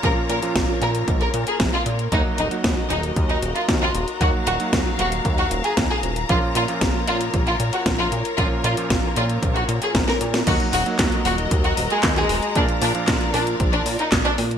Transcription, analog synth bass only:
X:1
M:4/4
L:1/8
Q:1/4=115
K:Ebm
V:1 name="Analog synth bass" clef=bass
B,,, B,, B,,, B,, B,,, B,, B,,, B,, | E,, E,,, E,, E,,, E,, E,,, E,, E,,, | E,, E,,, E,, E,,, E,, E,,, E,, E,,, | B,,, B,, B,,, B,, B,,, B,, B,,, B,, |
B,,, B,, B,,, B,, B,,, B,, B,,, B,, | E,, E,,, E,, E,,, E,, E,,, E,, E,,, | B,,, B,, B,,, B,, B,,, B,, B,,, B,, |]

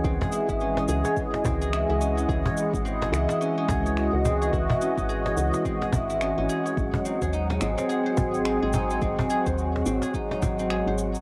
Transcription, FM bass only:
X:1
M:4/4
L:1/16
Q:"Swing 16ths" 1/4=107
K:C#m
V:1 name="FM bass" clef=bass
C,, z2 G,,,3 C,, z3 C,,3 C,,3 | C,, z2 G,,,3 C,, z3 C,,3 C,,3 | C,, z2 G,,,3 C,, z3 G,,,3 G,,, z2 | G,,, z2 D,,3 G,,, z3 G,,,3 G,,,3 |
G,,, z2 D,,3 G,,, z3 G,,,3 G,,,3 |]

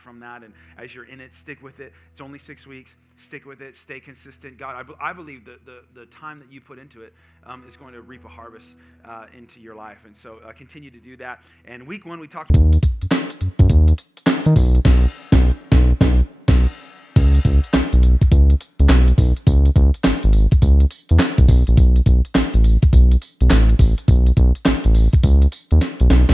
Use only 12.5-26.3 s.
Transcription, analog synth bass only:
X:1
M:4/4
L:1/16
Q:"Swing 16ths" 1/4=104
K:Bmix
V:1 name="Analog synth bass" clef=bass
D,,2 z F,, z2 F,, F,, D,,2 z3 D, B,,,2 | B,,,2 z B,,,2 z B,,,2 B,,,2 z B,,,2 z3 | C,,2 C,, z B,,, B,,,2 z C,,2 z C,, B,,,2 B,,, z | C,,2 C,, z G,,, G,,,2 z C,,2 z E,, z B,,, B,,, ^A,,, |
B,,,2 B,,, z A,,, A,,,2 z B,,,2 z B,,, A,,,2 A,,, z | B,,,2 B,,, z A,,, A,,,2 z C,,2 z D,, z B,,, B,,, ^B,,, |]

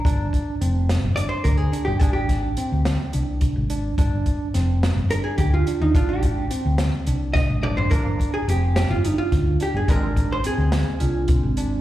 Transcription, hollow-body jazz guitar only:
X:1
M:7/8
L:1/16
Q:1/4=107
K:Gphr
V:1 name="Hollow-body jazz guitar"
B2 z6 d c B A2 G | A G6 z6 z | z8 B A G F2 E | F G6 z3 e2 d c |
B3 A G2 G F E F3 G A | B3 c A8- A2 |]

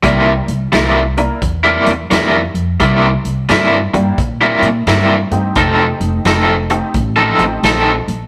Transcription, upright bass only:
X:1
M:4/4
L:1/8
Q:"Swing" 1/4=87
K:Cmix
V:1 name="Upright bass" clef=bass
C,, C,, C,,2 E,, E,, F,, F,, | C,, C,, G,, G,, B,, B,, G,, G,, | F,,, F,,, F,,,2 A,,, A,,, B,,, B,,, |]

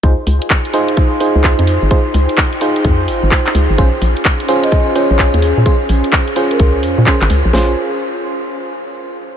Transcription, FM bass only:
X:1
M:4/4
L:1/16
Q:"Swing 16ths" 1/4=128
K:Bbdor
V:1 name="FM bass" clef=bass
D,, z D,, z8 D,,2 F,,2 A,,, | z2 D,, z4 z F,,2 A,,, A,,, z2 D,, A,,, | B,,, z B,,, z8 B,,,2 E,,2 B,, | z2 B,,, z4 z D,,2 F,, B,, z A,,, D,, B,,, |
B,,,2 z12 z2 |]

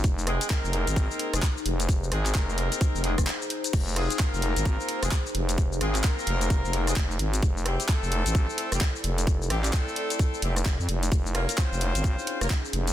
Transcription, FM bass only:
X:1
M:4/4
L:1/16
Q:"Swing 16ths" 1/4=130
K:Abmix
V:1 name="FM bass" clef=bass
F,,,3 z2 F,,,2 A,,,2 z2 F,,, z2 F,,,2- | F,,,2 A,,,2 F,,,3 z2 F,,,2 F,,, z4 | F,,,3 z2 F,,,2 A,,,2 z2 F,,, z2 F,,,2- | F,,,2 A,,,2 z2 F,,,3 F,,,3 F,,,2 A,,,2 |
F,,,3 z2 F,,,2 =A,,,2 z2 F,,, z2 F,,,2- | F,,,2 =A,,,2 z6 F,,,3 F,, F,,,2 | F,,,3 z2 F,,,2 A,,,2 z2 F,,, z2 F,,,2 |]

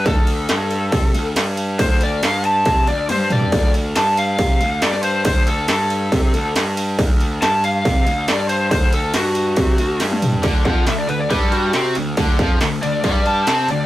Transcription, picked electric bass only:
X:1
M:4/4
L:1/8
Q:1/4=139
K:Clyd
V:1 name="Picked electric bass" clef=bass
D,,2 G,,2 C, D,, G,,2 | D,,2 G,,2 C, D,, G,,2 | D,,2 G,,2 C, D,, G,,2 | D,,2 G,,2 C, D,, G,,2 |
D,,2 G,,2 C, D,, G,,2 | D,,2 G,,2 C, D,, G,,2 | D,, =F,, D,, D,, G,,2 C, D,, | D,, =F,, D,, D,, G,,2 C, D,, |]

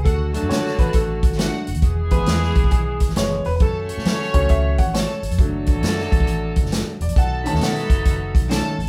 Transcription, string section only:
X:1
M:4/4
L:1/16
Q:"Swing" 1/4=135
K:Dlyd
V:1 name="String section"
[Ff]2 [Aa]2 [Aa]6 z2 [Ff]3 z | z16 | [Aa]2 [cc']2 [cc']6 z2 [Aa]3 z | z16 |
[Aa]2 [Bb]2 [Bb]6 z2 [Aa]3 z |]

